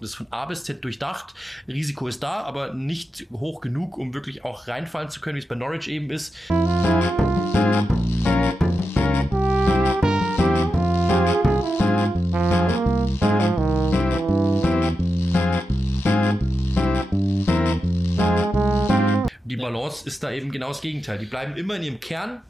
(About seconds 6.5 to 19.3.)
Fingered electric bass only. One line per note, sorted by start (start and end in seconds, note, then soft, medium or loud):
6.50 7.05 F2 medium
7.19 7.33 C2 loud
7.54 7.83 G#2 medium
7.90 8.46 A#1 medium
8.61 8.75 F2 loud
8.96 9.25 C#2 medium
9.32 9.88 C2 loud
10.02 10.17 G2 loud
10.38 10.66 E2 medium
10.74 11.30 F2 medium
11.44 11.58 C2 loud
11.80 12.08 G#2 medium
12.15 12.72 F2 medium
12.86 13.14 C2 medium
13.22 13.50 G#2 medium
13.57 14.14 C2 medium
14.29 14.57 G2 medium
14.64 14.92 E2 medium
14.99 15.56 F2 medium
15.70 15.98 C2 medium
16.05 16.34 G#2 medium
16.41 16.98 C2 medium
17.12 17.40 G2 medium
17.48 17.76 E2 medium
17.83 18.40 F2 medium
18.54 18.82 C2 loud
18.89 19.17 G#2 medium
19.25 19.28 C2 medium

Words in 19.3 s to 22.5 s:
Die Balance ist da eben genau das Gegenteil. Die bleiben immer in ihrem Kern,